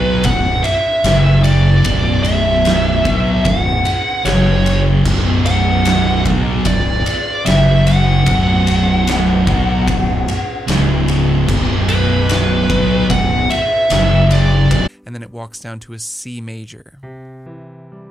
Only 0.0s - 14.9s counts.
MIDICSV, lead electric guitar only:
0, 0, Header, 1, 2, 480
1, 0, Start_track
1, 0, Key_signature, 2, "minor"
1, 0, Tempo, 803213
1, 1106, Time_signature, 4, 2, 24, 8
1, 8893, End_track
2, 0, Start_track
2, 0, Title_t, "Lead electric guitar"
2, 0, Program_c, 0, 29
2, 0, Note_on_c, 0, 71, 93
2, 150, Note_on_c, 0, 78, 108
2, 171, Note_off_c, 0, 71, 0
2, 379, Note_on_c, 0, 76, 96
2, 395, Note_off_c, 0, 78, 0
2, 854, Note_off_c, 0, 76, 0
2, 857, Note_on_c, 0, 74, 108
2, 1330, Note_off_c, 0, 74, 0
2, 1333, Note_on_c, 0, 76, 97
2, 2060, Note_on_c, 0, 78, 104
2, 2079, Note_off_c, 0, 76, 0
2, 2540, Note_on_c, 0, 73, 68
2, 2555, Note_off_c, 0, 78, 0
2, 2877, Note_off_c, 0, 73, 0
2, 3263, Note_on_c, 0, 78, 115
2, 3719, Note_off_c, 0, 78, 0
2, 3984, Note_on_c, 0, 74, 94
2, 4456, Note_off_c, 0, 74, 0
2, 4458, Note_on_c, 0, 76, 84
2, 4702, Note_on_c, 0, 78, 103
2, 4708, Note_off_c, 0, 76, 0
2, 6362, Note_off_c, 0, 78, 0
2, 7105, Note_on_c, 0, 71, 91
2, 7804, Note_off_c, 0, 71, 0
2, 7832, Note_on_c, 0, 78, 100
2, 8055, Note_off_c, 0, 78, 0
2, 8070, Note_on_c, 0, 76, 107
2, 8528, Note_off_c, 0, 76, 0
2, 8560, Note_on_c, 0, 74, 105
2, 8893, Note_off_c, 0, 74, 0
2, 8893, End_track
0, 0, End_of_file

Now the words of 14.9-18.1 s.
and then it walks down to a C major.